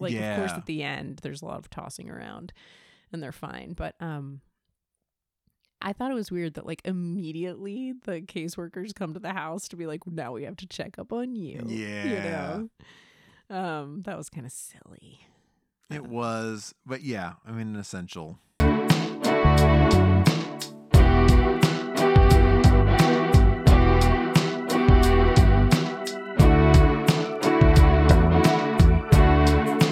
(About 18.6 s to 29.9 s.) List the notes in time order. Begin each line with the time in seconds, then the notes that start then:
Already playing: D3 A3 E4 F#4
18.89 snare, closed hi-hat, shaker
19.23 D3 A3 E4 F#4, closed hi-hat, shaker
19.45 D2
19.58 closed hi-hat, shaker
19.91 F#2, closed hi-hat, shaker
20.26 snare, closed hi-hat, shaker
20.60 closed hi-hat, shaker
20.93 E1 E3 G3 B3 F#4 G4 E5 F#5 B5, kick, closed hi-hat, shaker
21.28 kick, closed hi-hat, shaker
21.62 snare, closed hi-hat, shaker
21.95 E3 B3 F#4 G4, closed hi-hat, shaker
22.16 F#1, kick
22.30 kick, closed hi-hat, shaker
22.64 G1, kick, closed hi-hat, shaker
22.86 E3 B3 F#4 G4
22.99 snare, closed hi-hat, shaker
23.33 G1, kick, closed hi-hat, shaker
23.66 E1 E3 B3 F#4 G4, kick, closed hi-hat, shaker
24.01 closed hi-hat, shaker
24.34 snare, closed hi-hat, shaker
24.68 E3 B3 F#4 G4, closed hi-hat, shaker
24.89 E1, kick
25.03 closed hi-hat, shaker
25.36 G1, kick, closed hi-hat, shaker
25.71 snare, closed hi-hat, shaker
26.06 closed hi-hat, shaker
26.37 D2 D3 A3 E4 F#4 A4 D6, kick, closed hi-hat, shaker
26.74 kick, closed hi-hat, shaker
27.07 snare, closed hi-hat, shaker
27.41 D3 A3 E4 F#4, closed hi-hat, shaker
27.61 D2, kick
27.76 kick, closed hi-hat, shaker
28.09 E2, kick, closed hi-hat, shaker
28.30 D3 A3 E4 F#4
28.44 snare, closed hi-hat, shaker
28.78 E2, kick, closed hi-hat, shaker
29.11 D2 D3 A3 E4 F#4 C6, kick, closed hi-hat, shaker
29.47 closed hi-hat, shaker
29.67 shaker
29.80 snare, closed hi-hat, shaker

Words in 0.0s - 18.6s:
Like of course at the end there's a lot of tossing around and they're fine, but um I thought it was weird that like immediately the caseworkers come to the house to be like, now we have to check up on you. Yeah. You know? Um, that was kind of silly. It was, but yeah, I mean, an essential